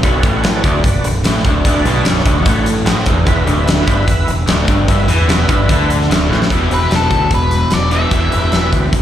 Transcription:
0.03 fingered electric bass B0, overdriven electric guitar B1, tonewheel organ D4 F#4 B4 C#5, kick, closed hi-hat
0.23 fingered electric bass A1, overdriven electric guitar A2, kick, closed hi-hat
0.35 tonewheel organ D4 F#4 B4 C#5
0.44 snare, closed hi-hat
0.54 tonewheel organ D4 F#4 B4 D5
0.64 fingered electric bass D1, overdriven electric guitar D2, kick, closed hi-hat
0.84 fingered electric bass B0, overdriven electric guitar B1, kick, closed hi-hat
1.03 fingered electric bass B0, overdriven electric guitar B1, closed hi-hat
1.23 fingered electric bass A1, overdriven electric guitar A2, snare, closed hi-hat
1.44 fingered electric bass D1, overdriven electric guitar D2, kick, closed hi-hat
1.65 fingered electric bass D1, overdriven electric guitar D2, tonewheel organ D4 F#4 B4 D5, kick, closed hi-hat
1.84 fingered electric bass B1, overdriven electric guitar B2, closed hi-hat
1.95 tonewheel organ D4 F#4 B4 D5
2.04 fingered electric bass B0, overdriven electric guitar B1, snare, closed hi-hat
2.17 tonewheel organ D4 F#4 B4 C#5
2.25 fingered electric bass D1, overdriven electric guitar D2, kick, closed hi-hat
2.45 fingered electric bass A1, overdriven electric guitar A2, kick, closed hi-hat
2.66 closed hi-hat
2.85 fingered electric bass A1, overdriven electric guitar A2, snare, closed hi-hat
3.06 fingered electric bass E1, overdriven electric guitar E2, kick, closed hi-hat
3.27 fingered electric bass E1, overdriven electric guitar E2, tonewheel organ B3 E4 B4 E5, kick, closed hi-hat
3.46 fingered electric bass D1, overdriven electric guitar D2, closed hi-hat
3.58 tonewheel organ B3 E4 B4 E5
3.67 snare, closed hi-hat
3.78 tonewheel organ B3 E4 B4 E5
3.87 fingered electric bass G1, overdriven electric guitar G2, kick, closed hi-hat
4.07 fingered electric bass E1, overdriven electric guitar E2, kick, closed hi-hat
4.27 fingered electric bass E1, overdriven electric guitar E2, closed hi-hat
4.47 fingered electric bass D1, overdriven electric guitar D2, snare, closed hi-hat
4.68 fingered electric bass G1, overdriven electric guitar G2, kick, closed hi-hat
4.88 fingered electric bass G1, overdriven electric guitar G2, tonewheel organ B3 E4 B4 E5, kick, closed hi-hat
5.08 fingered electric bass E2, overdriven electric guitar E3, closed hi-hat
5.19 tonewheel organ B3 E4 B4 E5
5.28 fingered electric bass E1, overdriven electric guitar E2, snare, closed hi-hat
5.38 tonewheel organ B3 E4 B4 E5
5.48 fingered electric bass G1, overdriven electric guitar G2, kick, closed hi-hat
5.69 fingered electric bass D2, overdriven electric guitar D3, kick, closed hi-hat
5.90 closed hi-hat
6.02 snare
6.09 fingered electric bass D1, overdriven electric guitar D2, snare, closed hi-hat
6.30 fingered electric bass A1, overdriven electric guitar A2, snare
6.42 snare
6.50 fingered electric bass E1, overdriven electric guitar E2 B2 E3, tonewheel organ B3 E4 G4 B4, kick, closed hi-hat
6.70 fingered electric bass E1, tonewheel organ B3 E4 G4 B4, lead electric guitar B4, closed hi-hat
6.90 fingered electric bass E1, snare, closed hi-hat
6.95 lead electric guitar A4
7.10 fingered electric bass D2, kick, closed hi-hat
7.31 fingered electric bass E1, lead electric guitar B4, kick, closed hi-hat
7.51 closed hi-hat
7.71 fingered electric bass E1, lead electric guitar D5, snare, closed hi-hat
7.91 overdriven electric guitar E2 B2 E3, lead electric guitar E5, closed hi-hat
8.11 fingered electric bass E1, overdriven electric guitar E2 B2 E3, tonewheel organ B3 E4 G4 B4, kick, closed hi-hat
8.31 fingered electric bass E1, tonewheel organ B3 E4 G4 B4, closed hi-hat
8.52 fingered electric bass E1, snare, closed hi-hat
8.72 fingered electric bass D2, kick, closed hi-hat
8.92 fingered electric bass E1, kick, closed hi-hat

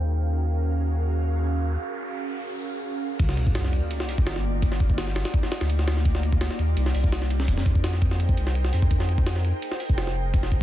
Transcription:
Already playing: sub bass D#2, ambient pad C#4 F#4 G#4 A#4 F5
0.34 riser
2.48 ambient pad C#4 F#4 G#4 A#4 F5
3.19 sub bass C2, kick, crash, ride, sub drop
3.29 snare
3.37 ride
3.47 ambient pad A#3 D#4 F4 G4 D5, kick
3.55 snare, ride
3.64 snare
3.73 ride
3.91 ride
4.00 snare
4.09 open hi-hat
4.18 sub bass G1, kick
4.27 snare, ride
4.36 snare
4.62 kick, ride
4.72 snare
4.80 kick, ride
4.90 ambient pad A#3 D#4 F4 G4 D5, kick
4.98 snare, ride
5.07 snare
5.16 snare, ride
5.25 snare, ride
5.34 kick, ride
5.43 snare
5.52 snare, ride
5.61 sub bass D2, snare, ride
5.70 ride
5.79 snare
5.88 snare, ride
5.97 snare
6.05 kick, ride
6.15 snare
6.23 ride
6.32 ambient pad A#3 D#4 F4 G4 D5, kick
6.41 snare, ride
6.51 snare
6.59 sub bass D#2, ride
6.77 sub bass C2, ride
6.86 snare
6.95 sub bass C2, open hi-hat
7.04 kick
7.12 snare, ride
7.22 snare
7.30 ride
7.40 snare
7.48 sub bass F2, kick, ride
7.58 snare
7.66 kick, ride
7.75 ambient pad D#4 G#4 A#4 C5 G5, kick
7.84 snare, ride
7.93 snare
8.02 kick, ride
8.11 snare
8.20 ride
8.29 kick
8.37 sub bass C2, ride
8.47 snare
8.55 ride
8.65 snare
8.73 sub bass F2, open hi-hat
8.82 kick
8.91 sub bass F2, kick, ride
9.00 snare
9.09 ride
9.18 ambient pad D#4 G#4 A#4 C5 G5, kick
9.27 snare, ride
9.36 snare
9.45 ride
9.62 ride
9.72 snare
9.80 open hi-hat
9.89 sub bass F1, kick
9.98 snare, ride
10.07 snare
10.34 kick, ride
10.43 snare
10.52 kick, ride

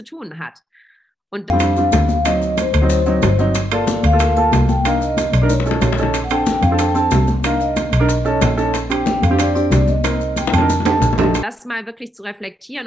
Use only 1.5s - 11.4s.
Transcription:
Already playing: double bass F2, vibraphone F5
1.52 grand piano G3 C4 D4
1.60 grand piano G3 C4 D4, high bongo, high conga, high timbale, maracas
1.76 grand piano G3 C4 D4, high bongo, high conga, maracas
1.92 double bass D2, high bongo, low bongo, high conga, high timbale, low timbale, maracas
2.09 high conga, maracas
2.25 grand piano F#3 C4 D#4, vibraphone D#5, high bongo, high conga, high timbale, maracas
2.42 high bongo, high conga, maracas
2.57 vibraphone C5, high bongo, high conga, high timbale, low timbale, maracas
2.73 double bass D2, high bongo, high conga, high timbale, maracas
2.81 grand piano F#3 C4 D#4
2.89 high bongo, high conga, maracas
3.06 grand piano F#3 C4 D#4, high bongo, high conga, maracas
3.22 double bass G1, high bongo, low bongo, high conga, high timbale, low timbale, maracas
3.39 grand piano F#3 C4 D#4, high conga, maracas
3.55 high bongo, high conga, high timbale, maracas
3.71 grand piano A#3 F4 A4, vibraphone D5, high bongo, high conga, high timbale, maracas
3.87 high bongo, high conga, low timbale, maracas
4.03 double bass D2, vibraphone F5, high bongo, high timbale, maracas
4.12 grand piano A#3 F4 A4
4.19 grand piano A#3 F4 A4, high bongo, high timbale, maracas
4.36 grand piano A#3 F4 A4, vibraphone A5, high bongo, high conga, maracas
4.52 double bass C2, high bongo, low bongo, high conga, high timbale, low timbale, maracas
4.69 vibraphone G5, high conga, maracas
4.85 grand piano D4 D#4 A#4, vibraphone F5, high bongo, high conga, high timbale, maracas
5.01 vibraphone D#5, high bongo, high conga, maracas
5.17 high bongo, high conga, high timbale, low timbale, maracas
5.32 double bass B1, vibraphone D5, high bongo, high conga, high timbale, maracas
5.42 grand piano D4 D#4 A#4
5.49 vibraphone C#5, high bongo, high conga, maracas
5.60 high bongo
5.65 grand piano C#4 D#4 A4, high conga, maracas
5.71 low bongo
5.81 double bass A#1, low bongo, high timbale, low timbale, maracas
5.92 low bongo
5.98 grand piano C#4 D#4 A4, high conga, maracas
6.03 low bongo
6.14 high bongo, high conga, high timbale, maracas
6.24 vibraphone F#5
6.30 grand piano C4 D4 A4, vibraphone G5, high bongo, high conga, high timbale, maracas
6.46 high bongo, high conga, low timbale, maracas
6.62 double bass F2, vibraphone F5, high bongo, high timbale, maracas
6.71 grand piano C4 D4 A4
6.79 grand piano C4 D4 A4, vibraphone G5, high bongo, high conga, high timbale, maracas
6.94 grand piano C4 D4 A4, vibraphone A5, high bongo, high conga, maracas
7.11 double bass C2, high bongo, low bongo, high conga, high timbale, low timbale, maracas
7.27 high conga, maracas
7.44 grand piano D4 D#4 A#4, vibraphone F5, high bongo, high conga, high timbale, maracas
7.60 vibraphone D#5, high bongo, high conga, maracas
7.76 high bongo, high conga, high timbale, low timbale, maracas
7.92 double bass B1, high bongo, high conga, high timbale, maracas
8.00 grand piano D4 D#4 A#4
8.09 high bongo, high conga, maracas
8.25 grand piano C#4 D#4 A4, high bongo, high conga, maracas
8.41 double bass A#1, high bongo, low bongo, high conga, high timbale, low timbale, maracas
8.57 grand piano C#4 D#4 A4, high conga, maracas
8.74 high bongo, high conga, high timbale, maracas
8.90 grand piano C4 D4 G4, vibraphone G5, high bongo, high conga, high timbale, maracas
9.06 high bongo, high conga, low timbale, maracas
9.22 double bass F2, vibraphone F5, high bongo, high timbale, maracas
9.30 grand piano C4 D4 G4
9.38 grand piano C4 D4 G4, vibraphone D5, high bongo, high timbale, maracas
9.55 grand piano C4 D4 G4, vibraphone D5, high bongo, high conga, maracas
9.71 double bass C2, high bongo, low bongo, high conga, high timbale, low timbale, maracas
9.88 vibraphone D#5, high conga, maracas
10.04 grand piano C4 D#4 A#4, high bongo, high conga, high timbale, maracas
10.20 high conga, maracas
10.36 vibraphone G5, high conga, high timbale, low timbale, maracas
10.47 high bongo
10.52 double bass F2, vibraphone A5, high conga, high timbale, maracas
10.58 grand piano D4 D#4 A#4, low bongo
10.69 low bongo, high conga, maracas
10.80 low bongo
10.85 grand piano D4 D#4 G4 A4, high conga, high timbale, maracas
11.01 double bass A#1, low bongo, maracas
11.13 low bongo
11.18 grand piano D4 D#4 G4 A4, low conga, low timbale, maracas
11.23 low bongo
11.34 high bongo, high conga, high timbale, maracas

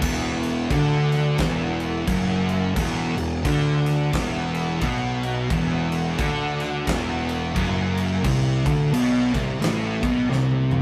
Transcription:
0.02 picked electric bass E1, distorted electric guitar E2, kick, crash
0.43 crash
0.70 picked electric bass D2, distorted electric guitar D3, kick, crash
1.12 snare, crash
1.38 picked electric bass E1, distorted electric guitar E2, kick, snare, crash
1.80 crash
2.07 picked electric bass F#1, distorted electric guitar F#2, kick, crash
2.49 crash
2.75 picked electric bass E1, distorted electric guitar E2, kick, crash
3.16 picked electric bass E1, distorted electric guitar E2, crash
3.44 picked electric bass D2, distorted electric guitar D3, kick, crash
3.86 snare, crash
4.12 picked electric bass E1, distorted electric guitar E2, kick, snare, crash
4.54 crash
4.81 picked electric bass B1, distorted electric guitar B2, kick, crash
5.23 crash
5.50 picked electric bass E1, distorted electric guitar E2, kick, crash
5.92 crash
6.18 picked electric bass D2, distorted electric guitar D3, kick, crash
6.60 snare, crash
6.87 picked electric bass E1, distorted electric guitar E2, kick, snare, crash
7.29 crash
7.54 picked electric bass F#1, distorted electric guitar F#2, kick, crash
7.97 crash
8.24 picked electric bass C2, distorted electric guitar C3, kick, crash
8.65 picked electric bass D2, distorted electric guitar D3, kick, crash
8.92 picked electric bass B1, distorted electric guitar B2, crash
9.34 picked electric bass C2, distorted electric guitar C3, kick, snare, crash
9.61 picked electric bass A1, distorted electric guitar A2, snare, crash
10.02 picked electric bass B1, distorted electric guitar B2, kick, crash
10.30 picked electric bass C2, distorted electric guitar C3, snare
10.51 high tom
10.71 mid tom

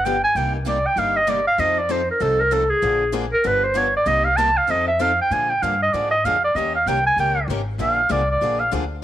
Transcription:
Already playing: upright bass G1
0.05 steel-string acoustic guitar D3 F3 B3 D4 G4, clarinet G5
0.24 clarinet G#5
0.35 upright bass C2, steel-string acoustic guitar C3 G3 A#3 D#4 G4, clarinet G5
0.56 clarinet A#4
0.66 steel-string acoustic guitar C3 G3 A#3 D#4 G4, clarinet D5
0.87 clarinet G5
0.96 upright bass G1, steel-string acoustic guitar C3 G3 A#3 D#4 G4, clarinet F5
1.17 clarinet D#5
1.27 steel-string acoustic guitar C3 G3 A#3 D#4 G4, clarinet D5
1.47 clarinet F5
1.58 upright bass F2, steel-string acoustic guitar F3 C4 D#4 A4, clarinet D#5
1.79 clarinet D5
1.89 steel-string acoustic guitar F3 C4 D#4 A4, clarinet C5
2.11 clarinet A#4
2.20 upright bass C2, steel-string acoustic guitar F3 C4 D#4 A4, clarinet A4
2.41 clarinet A#4
2.51 steel-string acoustic guitar F3 C4 D#4 A4, clarinet A4
2.70 clarinet G#4
2.82 upright bass A#1, steel-string acoustic guitar D3 F3 A#3 D4 G#4
3.13 steel-string acoustic guitar D3 F3 A#3 D4 G#4
3.33 clarinet A#4
3.44 upright bass G1, steel-string acoustic guitar D3 F3 B3 D4 G4, clarinet B4
3.64 clarinet C5
3.74 steel-string acoustic guitar D3 F3 B3 D4 G4, clarinet C#5
3.97 clarinet D5
4.06 upright bass C2, steel-string acoustic guitar C3 G3 A#3 D#4 G4, clarinet D#5
4.25 clarinet F5
4.37 steel-string acoustic guitar C3 G3 A#3 D#4 G4, clarinet A5
4.57 clarinet F5
4.68 upright bass F2, steel-string acoustic guitar F3 C4 D#4 A4, clarinet D#5
4.88 clarinet E5
4.99 steel-string acoustic guitar F3 C4 D#4 A4, clarinet F5
5.22 clarinet G5
5.31 upright bass A#2, steel-string acoustic guitar D3 F3 A#3 D4 G#4, clarinet G#5
5.50 clarinet G5
5.62 upright bass G2, steel-string acoustic guitar D3 F3 A#3 D4 G#4, clarinet F5
5.83 clarinet D#5
5.93 upright bass G#2, steel-string acoustic guitar D3 F3 A#3 D4 G#4, clarinet D5
6.11 clarinet D#5
6.24 upright bass F2, steel-string acoustic guitar D3 F3 A#3 D4 G#4, clarinet F5
6.44 clarinet D5
6.55 upright bass D#2, steel-string acoustic guitar D#3 A#3 C#4 G4 A#4, clarinet D#5
6.75 clarinet F5
6.86 upright bass C2, steel-string acoustic guitar D#3 A#3 C#4 G4 A#4, clarinet G5
7.07 clarinet G#5
7.16 upright bass C#2, steel-string acoustic guitar D#3 A#3 C#4 G4 A#4, clarinet G5
7.48 upright bass G#1, steel-string acoustic guitar D#3 A#3 C#4 G4 A#4
7.78 upright bass A#1, steel-string acoustic guitar D3 F3 A#3 D4 G#4, clarinet F5
8.09 upright bass C2, steel-string acoustic guitar D3 F3 A#3 D4 G#4, clarinet D5
8.31 clarinet D5
8.41 upright bass A#1, steel-string acoustic guitar D3 F3 A#3 D4 G#4
8.60 clarinet F5
8.71 upright bass D2, steel-string acoustic guitar D3 F3 A#3 D4 G#4

